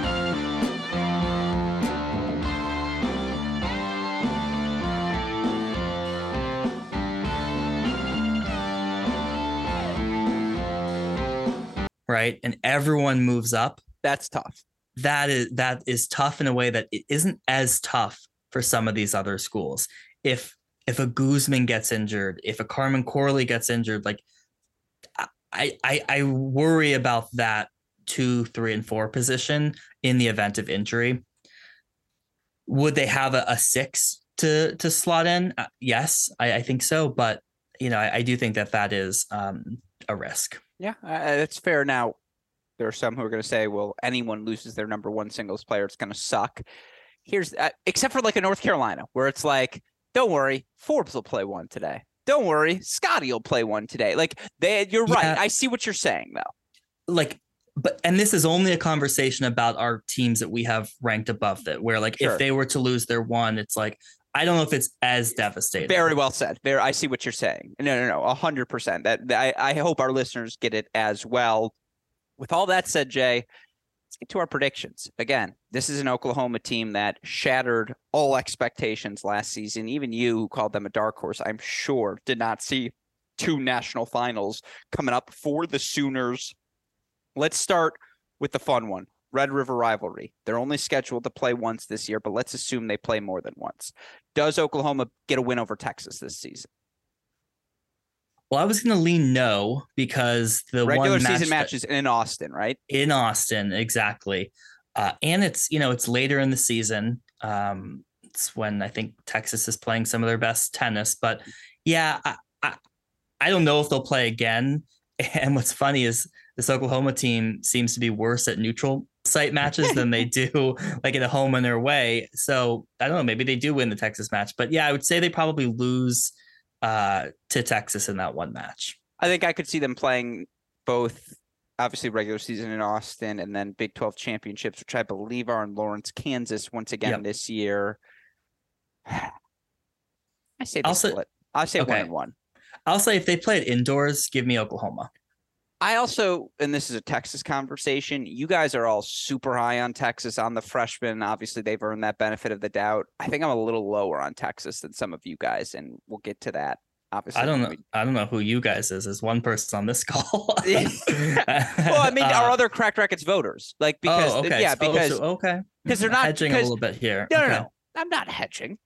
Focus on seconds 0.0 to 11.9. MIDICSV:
0, 0, Header, 1, 7, 480
1, 0, Start_track
1, 0, Key_signature, -1, "minor"
1, 0, Tempo, 601202
1, 30, Time_signature, 4, 2, 24, 8
1, 9479, End_track
2, 0, Start_track
2, 0, Title_t, "Lead electric guitar"
2, 0, Program_c, 0, 29
2, 29, Note_on_c, 0, 77, 100
2, 261, Note_off_c, 0, 77, 0
2, 270, Note_on_c, 0, 74, 102
2, 1196, Note_off_c, 0, 74, 0
2, 1954, Note_on_c, 0, 72, 84
2, 2420, Note_on_c, 0, 74, 97
2, 2441, Note_off_c, 0, 72, 0
2, 2914, Note_off_c, 0, 74, 0
2, 2914, Note_on_c, 0, 72, 104
2, 3383, Note_on_c, 0, 74, 97
2, 3400, Note_off_c, 0, 72, 0
2, 3614, Note_off_c, 0, 74, 0
2, 3624, Note_on_c, 0, 74, 89
2, 5511, Note_off_c, 0, 74, 0
2, 5786, Note_on_c, 0, 69, 93
2, 6266, Note_on_c, 0, 77, 108
2, 6279, Note_off_c, 0, 69, 0
2, 6476, Note_off_c, 0, 77, 0
2, 6485, Note_on_c, 0, 77, 99
2, 6723, Note_off_c, 0, 77, 0
2, 6726, Note_on_c, 0, 74, 99
2, 7199, Note_off_c, 0, 74, 0
2, 7209, Note_on_c, 0, 74, 79
2, 7459, Note_on_c, 0, 69, 75
2, 7465, Note_off_c, 0, 74, 0
2, 7912, Note_off_c, 0, 69, 0
2, 9479, End_track
3, 0, Start_track
3, 0, Title_t, "Distorted electric guitar"
3, 0, Program_c, 1, 30
3, 14, Note_on_c, 1, 53, 105
3, 21, Note_on_c, 1, 60, 110
3, 30, Note_on_c, 1, 65, 97
3, 253, Note_off_c, 1, 53, 0
3, 256, Note_off_c, 1, 60, 0
3, 258, Note_on_c, 1, 50, 91
3, 260, Note_on_c, 1, 57, 104
3, 262, Note_off_c, 1, 65, 0
3, 266, Note_on_c, 1, 62, 101
3, 477, Note_off_c, 1, 50, 0
3, 496, Note_off_c, 1, 57, 0
3, 499, Note_off_c, 1, 62, 0
3, 736, Note_on_c, 1, 60, 98
3, 737, Note_on_c, 1, 53, 89
3, 741, Note_on_c, 1, 65, 113
3, 948, Note_off_c, 1, 53, 0
3, 958, Note_on_c, 1, 53, 87
3, 963, Note_off_c, 1, 60, 0
3, 965, Note_off_c, 1, 65, 0
3, 973, Note_on_c, 1, 60, 108
3, 974, Note_on_c, 1, 65, 99
3, 1438, Note_off_c, 1, 53, 0
3, 1441, Note_on_c, 1, 50, 83
3, 1444, Note_off_c, 1, 60, 0
3, 1447, Note_off_c, 1, 65, 0
3, 1447, Note_on_c, 1, 57, 100
3, 1450, Note_on_c, 1, 62, 101
3, 1918, Note_off_c, 1, 50, 0
3, 1923, Note_off_c, 1, 62, 0
3, 1925, Note_off_c, 1, 57, 0
3, 1928, Note_on_c, 1, 50, 91
3, 1933, Note_on_c, 1, 62, 104
3, 1934, Note_on_c, 1, 57, 102
3, 2403, Note_off_c, 1, 50, 0
3, 2406, Note_on_c, 1, 48, 91
3, 2409, Note_off_c, 1, 57, 0
3, 2409, Note_off_c, 1, 62, 0
3, 2412, Note_on_c, 1, 55, 89
3, 2413, Note_on_c, 1, 60, 111
3, 2646, Note_off_c, 1, 48, 0
3, 2649, Note_off_c, 1, 55, 0
3, 2649, Note_off_c, 1, 60, 0
3, 2651, Note_on_c, 1, 50, 59
3, 2656, Note_on_c, 1, 57, 72
3, 2847, Note_off_c, 1, 50, 0
3, 2850, Note_off_c, 1, 57, 0
3, 2885, Note_on_c, 1, 55, 84
3, 2887, Note_on_c, 1, 62, 95
3, 2897, Note_on_c, 1, 67, 110
3, 3357, Note_on_c, 1, 50, 81
3, 3359, Note_off_c, 1, 62, 0
3, 3360, Note_off_c, 1, 55, 0
3, 3364, Note_on_c, 1, 57, 105
3, 3369, Note_on_c, 1, 62, 100
3, 3371, Note_off_c, 1, 67, 0
3, 3839, Note_off_c, 1, 50, 0
3, 3839, Note_off_c, 1, 57, 0
3, 3842, Note_on_c, 1, 53, 96
3, 3842, Note_on_c, 1, 60, 94
3, 3847, Note_off_c, 1, 62, 0
3, 3853, Note_on_c, 1, 65, 96
3, 4081, Note_off_c, 1, 60, 0
3, 4083, Note_off_c, 1, 53, 0
3, 4085, Note_on_c, 1, 57, 105
3, 4088, Note_off_c, 1, 65, 0
3, 4092, Note_on_c, 1, 64, 88
3, 4095, Note_on_c, 1, 69, 106
3, 4565, Note_off_c, 1, 57, 0
3, 4568, Note_off_c, 1, 64, 0
3, 4570, Note_off_c, 1, 69, 0
3, 4575, Note_on_c, 1, 53, 87
3, 4582, Note_on_c, 1, 60, 98
3, 4585, Note_on_c, 1, 65, 97
3, 5036, Note_off_c, 1, 60, 0
3, 5046, Note_on_c, 1, 60, 84
3, 5051, Note_off_c, 1, 53, 0
3, 5053, Note_off_c, 1, 65, 0
3, 5057, Note_on_c, 1, 67, 89
3, 5063, Note_on_c, 1, 72, 105
3, 5286, Note_off_c, 1, 60, 0
3, 5291, Note_off_c, 1, 67, 0
3, 5294, Note_off_c, 1, 72, 0
3, 5527, Note_on_c, 1, 55, 91
3, 5531, Note_on_c, 1, 62, 94
3, 5538, Note_on_c, 1, 67, 109
3, 5767, Note_off_c, 1, 55, 0
3, 5769, Note_off_c, 1, 62, 0
3, 5769, Note_on_c, 1, 50, 102
3, 5773, Note_off_c, 1, 67, 0
3, 5781, Note_on_c, 1, 57, 97
3, 5784, Note_on_c, 1, 62, 96
3, 6249, Note_off_c, 1, 50, 0
3, 6255, Note_off_c, 1, 57, 0
3, 6256, Note_off_c, 1, 62, 0
3, 6258, Note_on_c, 1, 48, 93
3, 6263, Note_on_c, 1, 55, 102
3, 6268, Note_on_c, 1, 60, 111
3, 6493, Note_off_c, 1, 48, 0
3, 6494, Note_off_c, 1, 55, 0
3, 6497, Note_on_c, 1, 57, 77
3, 6498, Note_off_c, 1, 60, 0
3, 6498, Note_on_c, 1, 50, 62
3, 6692, Note_off_c, 1, 57, 0
3, 6693, Note_off_c, 1, 50, 0
3, 6740, Note_on_c, 1, 55, 98
3, 6747, Note_on_c, 1, 62, 97
3, 6755, Note_on_c, 1, 67, 98
3, 7215, Note_off_c, 1, 55, 0
3, 7217, Note_on_c, 1, 50, 90
3, 7219, Note_off_c, 1, 62, 0
3, 7223, Note_off_c, 1, 67, 0
3, 7225, Note_on_c, 1, 57, 93
3, 7232, Note_on_c, 1, 62, 99
3, 7695, Note_off_c, 1, 50, 0
3, 7699, Note_off_c, 1, 57, 0
3, 7701, Note_on_c, 1, 53, 89
3, 7702, Note_off_c, 1, 62, 0
3, 7704, Note_on_c, 1, 60, 98
3, 7711, Note_on_c, 1, 65, 96
3, 7934, Note_off_c, 1, 60, 0
3, 7937, Note_off_c, 1, 53, 0
3, 7937, Note_on_c, 1, 57, 94
3, 7942, Note_off_c, 1, 65, 0
3, 7948, Note_on_c, 1, 64, 94
3, 7955, Note_on_c, 1, 69, 106
3, 8413, Note_on_c, 1, 53, 86
3, 8416, Note_off_c, 1, 57, 0
3, 8422, Note_off_c, 1, 64, 0
3, 8422, Note_on_c, 1, 60, 101
3, 8426, Note_off_c, 1, 69, 0
3, 8430, Note_on_c, 1, 65, 94
3, 8896, Note_off_c, 1, 53, 0
3, 8900, Note_off_c, 1, 60, 0
3, 8904, Note_off_c, 1, 65, 0
3, 8912, Note_on_c, 1, 60, 84
3, 8916, Note_on_c, 1, 67, 106
3, 8918, Note_on_c, 1, 72, 111
3, 9145, Note_off_c, 1, 60, 0
3, 9147, Note_off_c, 1, 67, 0
3, 9148, Note_off_c, 1, 72, 0
3, 9394, Note_on_c, 1, 55, 98
3, 9404, Note_on_c, 1, 62, 91
3, 9408, Note_on_c, 1, 67, 95
3, 9479, Note_off_c, 1, 55, 0
3, 9479, Note_off_c, 1, 62, 0
3, 9479, Note_off_c, 1, 67, 0
3, 9479, End_track
4, 0, Start_track
4, 0, Title_t, "Picked electric bass"
4, 0, Program_c, 2, 34
4, 25, Note_on_c, 2, 41, 103
4, 249, Note_off_c, 2, 41, 0
4, 269, Note_on_c, 2, 38, 98
4, 491, Note_off_c, 2, 38, 0
4, 742, Note_on_c, 2, 41, 112
4, 966, Note_off_c, 2, 41, 0
4, 983, Note_on_c, 2, 41, 92
4, 1430, Note_off_c, 2, 41, 0
4, 1474, Note_on_c, 2, 38, 86
4, 1915, Note_off_c, 2, 38, 0
4, 1943, Note_on_c, 2, 38, 94
4, 2389, Note_off_c, 2, 38, 0
4, 2432, Note_on_c, 2, 36, 103
4, 2649, Note_off_c, 2, 36, 0
4, 2662, Note_on_c, 2, 38, 84
4, 2884, Note_off_c, 2, 38, 0
4, 2894, Note_on_c, 2, 43, 88
4, 3344, Note_off_c, 2, 43, 0
4, 3399, Note_on_c, 2, 38, 88
4, 3837, Note_off_c, 2, 38, 0
4, 3863, Note_on_c, 2, 41, 93
4, 4084, Note_off_c, 2, 41, 0
4, 4107, Note_on_c, 2, 45, 92
4, 4551, Note_off_c, 2, 45, 0
4, 4587, Note_on_c, 2, 41, 98
4, 5032, Note_off_c, 2, 41, 0
4, 5069, Note_on_c, 2, 48, 97
4, 5288, Note_off_c, 2, 48, 0
4, 5545, Note_on_c, 2, 43, 97
4, 5767, Note_off_c, 2, 43, 0
4, 5788, Note_on_c, 2, 38, 95
4, 6234, Note_off_c, 2, 38, 0
4, 6262, Note_on_c, 2, 36, 98
4, 6485, Note_off_c, 2, 36, 0
4, 6499, Note_on_c, 2, 38, 81
4, 6725, Note_off_c, 2, 38, 0
4, 6755, Note_on_c, 2, 43, 100
4, 7199, Note_off_c, 2, 43, 0
4, 7224, Note_on_c, 2, 38, 92
4, 7674, Note_off_c, 2, 38, 0
4, 7721, Note_on_c, 2, 41, 92
4, 7938, Note_off_c, 2, 41, 0
4, 7961, Note_on_c, 2, 45, 98
4, 8404, Note_off_c, 2, 45, 0
4, 8442, Note_on_c, 2, 41, 90
4, 8885, Note_off_c, 2, 41, 0
4, 8928, Note_on_c, 2, 48, 89
4, 9144, Note_off_c, 2, 48, 0
4, 9395, Note_on_c, 2, 43, 91
4, 9479, Note_off_c, 2, 43, 0
4, 9479, End_track
5, 0, Start_track
5, 0, Title_t, "Muted distorted electric guitar strokes"
5, 487, Note_on_c, 9, 29, 67
5, 567, Note_off_c, 9, 29, 0
5, 5298, Note_on_c, 9, 29, 54
5, 5378, Note_off_c, 9, 29, 0
5, 9156, Note_on_c, 9, 29, 52
5, 9236, Note_off_c, 9, 29, 0
5, 9479, End_track
6, 0, Start_track
6, 0, Title_t, "Muted picked electric bass strokes"
6, 498, Note_on_c, 9, 29, 45
6, 578, Note_off_c, 9, 29, 0
6, 5308, Note_on_c, 9, 29, 36
6, 5388, Note_off_c, 9, 29, 0
6, 9154, Note_on_c, 9, 29, 40
6, 9234, Note_off_c, 9, 29, 0
6, 9479, End_track
7, 0, Start_track
7, 0, Title_t, "Drums"
7, 24, Note_on_c, 9, 46, 67
7, 27, Note_on_c, 9, 36, 104
7, 104, Note_off_c, 9, 46, 0
7, 107, Note_off_c, 9, 36, 0
7, 494, Note_on_c, 9, 38, 123
7, 497, Note_on_c, 9, 46, 64
7, 508, Note_on_c, 9, 39, 105
7, 573, Note_off_c, 9, 38, 0
7, 577, Note_off_c, 9, 46, 0
7, 587, Note_off_c, 9, 39, 0
7, 977, Note_on_c, 9, 46, 54
7, 979, Note_on_c, 9, 36, 82
7, 1057, Note_off_c, 9, 46, 0
7, 1059, Note_off_c, 9, 36, 0
7, 1220, Note_on_c, 9, 36, 90
7, 1300, Note_off_c, 9, 36, 0
7, 1456, Note_on_c, 9, 38, 71
7, 1466, Note_on_c, 9, 39, 88
7, 1536, Note_off_c, 9, 38, 0
7, 1546, Note_off_c, 9, 39, 0
7, 1700, Note_on_c, 9, 45, 87
7, 1780, Note_off_c, 9, 45, 0
7, 1816, Note_on_c, 9, 43, 77
7, 1896, Note_off_c, 9, 43, 0
7, 1936, Note_on_c, 9, 46, 59
7, 1938, Note_on_c, 9, 36, 104
7, 2016, Note_off_c, 9, 46, 0
7, 2018, Note_off_c, 9, 36, 0
7, 2416, Note_on_c, 9, 38, 113
7, 2419, Note_on_c, 9, 46, 61
7, 2496, Note_off_c, 9, 38, 0
7, 2499, Note_off_c, 9, 46, 0
7, 2892, Note_on_c, 9, 46, 53
7, 2898, Note_on_c, 9, 36, 96
7, 2971, Note_off_c, 9, 46, 0
7, 2978, Note_off_c, 9, 36, 0
7, 3379, Note_on_c, 9, 38, 103
7, 3383, Note_on_c, 9, 46, 58
7, 3459, Note_off_c, 9, 38, 0
7, 3463, Note_off_c, 9, 46, 0
7, 3861, Note_on_c, 9, 46, 54
7, 3862, Note_on_c, 9, 36, 100
7, 3941, Note_off_c, 9, 46, 0
7, 3942, Note_off_c, 9, 36, 0
7, 4104, Note_on_c, 9, 36, 110
7, 4184, Note_off_c, 9, 36, 0
7, 4342, Note_on_c, 9, 38, 114
7, 4345, Note_on_c, 9, 46, 57
7, 4422, Note_off_c, 9, 38, 0
7, 4425, Note_off_c, 9, 46, 0
7, 4586, Note_on_c, 9, 36, 105
7, 4666, Note_off_c, 9, 36, 0
7, 4830, Note_on_c, 9, 46, 60
7, 4910, Note_off_c, 9, 46, 0
7, 5067, Note_on_c, 9, 36, 106
7, 5147, Note_off_c, 9, 36, 0
7, 5302, Note_on_c, 9, 38, 95
7, 5305, Note_on_c, 9, 46, 53
7, 5382, Note_off_c, 9, 38, 0
7, 5385, Note_off_c, 9, 46, 0
7, 5545, Note_on_c, 9, 36, 104
7, 5625, Note_off_c, 9, 36, 0
7, 5786, Note_on_c, 9, 46, 60
7, 5787, Note_on_c, 9, 36, 106
7, 5866, Note_off_c, 9, 46, 0
7, 5867, Note_off_c, 9, 36, 0
7, 6032, Note_on_c, 9, 38, 34
7, 6112, Note_off_c, 9, 38, 0
7, 6272, Note_on_c, 9, 38, 115
7, 6275, Note_on_c, 9, 46, 68
7, 6351, Note_off_c, 9, 38, 0
7, 6355, Note_off_c, 9, 46, 0
7, 6756, Note_on_c, 9, 36, 105
7, 6770, Note_on_c, 9, 46, 63
7, 6836, Note_off_c, 9, 36, 0
7, 6849, Note_off_c, 9, 46, 0
7, 7238, Note_on_c, 9, 38, 108
7, 7242, Note_on_c, 9, 46, 57
7, 7318, Note_off_c, 9, 38, 0
7, 7321, Note_off_c, 9, 46, 0
7, 7722, Note_on_c, 9, 36, 101
7, 7732, Note_on_c, 9, 46, 62
7, 7801, Note_off_c, 9, 36, 0
7, 7812, Note_off_c, 9, 46, 0
7, 7959, Note_on_c, 9, 36, 117
7, 8039, Note_off_c, 9, 36, 0
7, 8197, Note_on_c, 9, 38, 113
7, 8200, Note_on_c, 9, 46, 59
7, 8276, Note_off_c, 9, 38, 0
7, 8280, Note_off_c, 9, 46, 0
7, 8440, Note_on_c, 9, 36, 113
7, 8519, Note_off_c, 9, 36, 0
7, 8682, Note_on_c, 9, 46, 55
7, 8761, Note_off_c, 9, 46, 0
7, 8921, Note_on_c, 9, 36, 105
7, 9001, Note_off_c, 9, 36, 0
7, 9151, Note_on_c, 9, 38, 102
7, 9155, Note_on_c, 9, 46, 52
7, 9231, Note_off_c, 9, 38, 0
7, 9234, Note_off_c, 9, 46, 0
7, 9398, Note_on_c, 9, 36, 105
7, 9478, Note_off_c, 9, 36, 0
7, 9479, End_track
0, 0, End_of_file